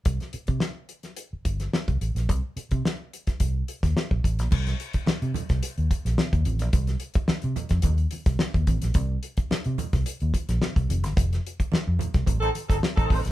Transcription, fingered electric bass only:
X:1
M:4/4
L:1/16
Q:1/4=108
K:Fmix
V:1 name="Fingered electric bass" clef=bass
C,, z2 C, z6 G,,,2 z C,, A,,, B,,, | C,, z2 C, z4 C,,2 z E,, z B,,, A,,, B,,, | C,,2 z3 C, z C,, z E,, z B,,, z E,, A,,, B,,, | C,,2 z3 C, z F,, E,,2 z C,, z E,, A,,, B,,, |
C,,2 z3 C, z C,, z E,, z B,,, z C,, F,,, G,,, | F,,,2 z3 F,, z C,, A,,,2 z G,,, z A,,, A,,, B,,, |]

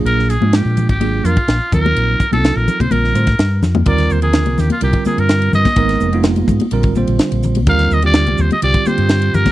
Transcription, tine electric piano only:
X:1
M:4/4
L:1/16
Q:1/4=126
K:Bb
V:1 name="Tine electric piano"
[_G,B,DF_A]2 z [F,_A,B,DF]4 z [G,B,DFA]2 [G,B,DFB] [FA] z2 [G,CEFB]2- | [_G,CEFB]2 z [G,CEFA]4 z [D,=G,CFB]2 [D,G,CFc] F z4 | [K:Eb] [D,G,CFB]3 [D,F,CFB]4 z [D,G,CFB]2 [D,G,CFB]4- [D,G,CFB] z | [A,B,_CEB]3 [A,B,CEF]4 z [D,G,=CFB]2 [D,G,CFc]4- [D,G,CFc] z |
[D,G,CFB]3 [D,G,CFG]4 z [D,G,CFG]2 [D,G,CFG]4- [D,G,CFG] z |]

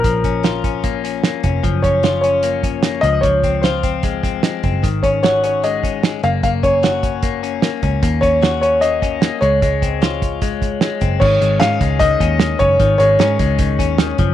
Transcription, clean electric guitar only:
X:1
M:4/4
L:1/8
Q:1/4=150
K:Abmix
V:1 name="Clean electric guitar"
F, D F D B, D B, D | F, D F D B, D B, F, | F, C F C A, C A, C | E, D G D A, D A, B, |
B, D G D B, D B, D | B, D G D B, D B, A, | A, C F2 A,2 A, C | E, A, D A, E, D E, D |
E, A, D A, E, D E, F, |]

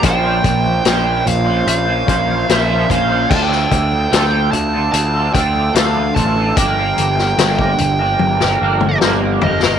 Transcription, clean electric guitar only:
X:1
M:4/4
L:1/16
Q:1/4=74
K:Gm
V:1 name="Clean electric guitar"
[B,,F,B,_DFc] [B,DFc]3 [B,,F,B,DFc] [B,DFc]2 [B,DFc]2 [B,DFc] [B,DFc]2 [B,,F,B,DFc] [B,DFc] [B,DFc] [B,DFc] | [D,A,DFA] [DFA]3 [D,A,DFA] [DFA]2 [DFA]2 [DFA] [A,DFA]2 [D,A,DFA] [DFA] [A,DFA] [DFA] | [G,,D,F,B,DB] [F,B,DB]3 [G,,D,F,B,DB] [F,B,DB]2 [F,B,DB]2 [F,B,DB] [F,B,DB]2 [G,,D,F,B,DB] [F,B,DB] [F,B,DB] [F,B,DB] |]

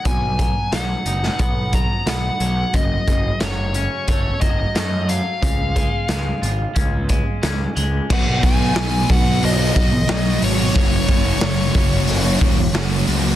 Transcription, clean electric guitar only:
X:1
M:4/4
L:1/8
Q:1/4=90
K:Cblyd
V:1 name="Clean electric guitar" clef=bass
=B,, ^F, F, ^D =B, F, B, F, | G,, D, G, D =A, G, A, G, | D, A, A, F D A, D A, | z8 |
z8 |]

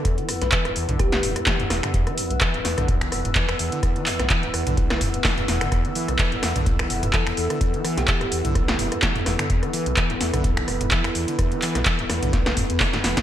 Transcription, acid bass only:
X:1
M:4/4
L:1/16
Q:"Swing 16ths" 1/4=127
K:Clyd
V:1 name="Acid bass" clef=bass
E,, E, E,, A,, E, E,, E,, D, E,, E, E,, A,, E, E,, E,, D, | E,, E, E,, A,, E, E,, E,, D, E,, E, E,, A,, E, E,, E,, D, | E,, E, E,, A,, E, E,, E,, D, E,, E, E,, A,, E, E,, E,, D, | E,, E, E, A,, E, E,, E,, D, E,, E, E,, A,, E, E,, E,, D, |
E,, E, E, A,, E, E,, E,, D, E,, E, E,, A,, E, E,, E,, D, | E,, E, E, A,, E, E,, E,, D, E,, E, E,, A,, E, E,, E,, D, | E,, E, E, A,, E, E,, E,, D, E,, E, E,, E,, E, D, E, A,, |]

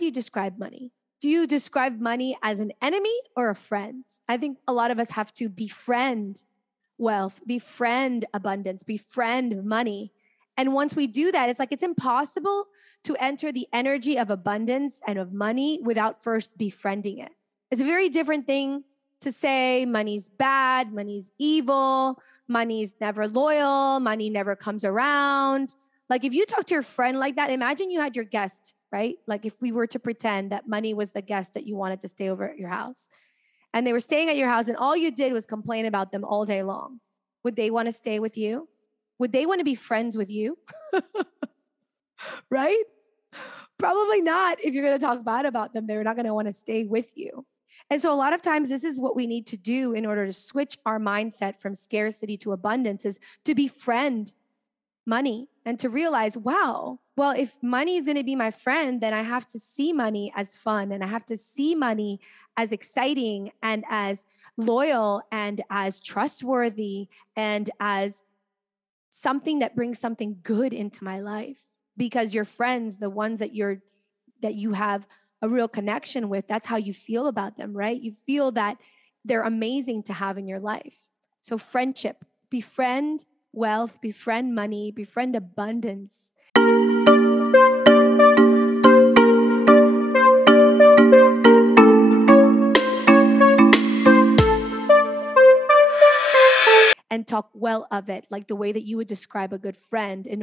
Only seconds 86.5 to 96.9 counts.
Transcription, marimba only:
X:1
M:4/4
L:1/16
Q:"Swing 16ths" 1/4=92
K:Gm
V:1 name="Marimba"
[B,DG]3 [B,DG] z4 [B,DG]3 [B,DG] z2 [B,DG] z | [B,DG]3 [B,DG] z4 [B,DG]3 [B,DG] z2 [B,DG] z | [A,^C=E]3 [A,CE] z4 [A,CE]3 [A,CE] z2 [A,CE] z | z16 |]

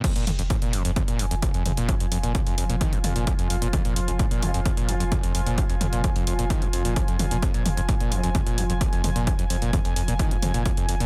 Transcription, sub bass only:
X:1
M:4/4
L:1/16
Q:1/4=130
K:Fm
V:1 name="Sub bass" clef=bass
z F,,, F,,, F,,, z F,,, F,,, F,,, z F,,, F,,, F,,, z F,,, F,,, F,,, | z F,,, F,,, F,,, z F,,, F,,, F,,, z F,,, F,,, F,,, z F,,, F,,, F,,, | z F,,, F,,, F,,, z F,,, F,,, F,,, z F,,, F,,, F,,, z F,,, F,,, F,,, | z F,,, F,,, F,,, z F,,, F,,, F,,, z F,,, F,,, F,,, z F,,, F,,, F,,, |
z F,,, F,,, F,,, z F,,, F,,, F,,, z F,,, F,,, F,,, z F,,, F,,, F,,, | z F,,, F,,, F,,, z F,,, F,,, F,,, z F,,, F,,, F,,, z F,,, F,,, F,,, |]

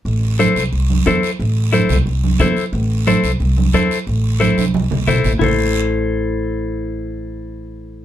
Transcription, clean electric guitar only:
X:1
M:4/4
L:1/8
Q:1/4=179
K:Am
V:1 name="Clean electric guitar"
z2 [EAc] z3 [EAc] z | z2 [EAc] z3 [EAc] z | z2 [EAc] z3 [EAc] z | z2 [EAc] z3 [EAc] z |
[EAc]8- | [EAc]8 |]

